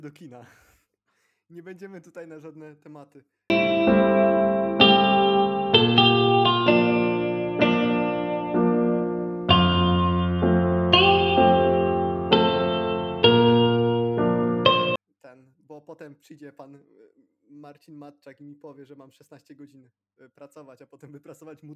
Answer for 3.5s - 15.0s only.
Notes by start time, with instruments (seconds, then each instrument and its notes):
Already playing: grand piano A2 G3 A3 C4, clean electric guitar E4
3.87 grand piano G3 A3 C4
4.79 grand piano G3 A3 C4, clean electric guitar G4
5.73 grand piano A#2, clean electric guitar A4
5.98 clean electric guitar G4
6.45 clean electric guitar F4
6.66 grand piano F3 A#3 D4, clean electric guitar D4
7.59 grand piano F3 A#3 D4, clean electric guitar D4
8.54 grand piano F3 A#3 D4
9.49 grand piano F2, clean electric guitar F4
10.42 grand piano F3 A3 C4
10.93 clean electric guitar G4
11.37 grand piano F3 A3 C4
12.31 grand piano F3 A3 C4, clean electric guitar A4
13.24 grand piano A#2, clean electric guitar A#4
14.17 grand piano F3 A#3 D4
14.66 clean electric guitar C5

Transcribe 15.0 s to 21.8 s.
ten, bo potem przyjdzie pan y, Marcin Matczak i mi powie, że mam 16 godzin y, pracować, a potem wypracować mu